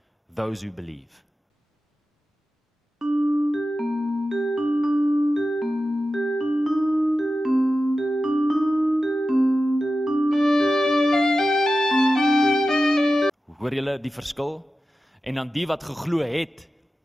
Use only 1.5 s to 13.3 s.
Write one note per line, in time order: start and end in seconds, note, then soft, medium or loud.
3.01 3.46 D4 medium
3.54 3.76 G4 soft
3.79 4.24 A#3 soft
4.31 4.54 G4 medium
4.58 4.80 D4 soft
4.84 5.29 D4 medium
5.36 5.59 G4 soft
5.62 6.07 A#3 soft
6.14 6.36 G4 medium
6.41 6.63 D4 soft
6.66 7.11 D#4 medium
7.19 7.41 G4 soft
7.45 7.90 C4 medium
7.98 8.20 G4 medium
8.24 8.46 D4 medium
8.50 8.95 D#4 medium
9.03 9.25 G4 soft
9.29 9.73 C4 medium
9.81 10.03 G4 soft
10.07 10.29 D4 medium
10.33 10.55 D4 medium
10.33 11.14 D5 medium
10.60 10.82 G4 medium
10.86 11.30 D4 soft
11.12 11.40 F5 medium
11.38 11.83 G4 medium
11.38 11.67 G5 medium
11.66 12.17 A5 medium
11.91 12.13 C4 medium
12.17 12.39 D4 medium
12.17 12.65 G5 medium
12.42 12.65 G4 medium
12.69 13.13 D4 medium
12.69 12.98 D#5 medium
12.97 13.30 D5 medium
13.22 13.30 G4 medium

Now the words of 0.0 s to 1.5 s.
those who believe.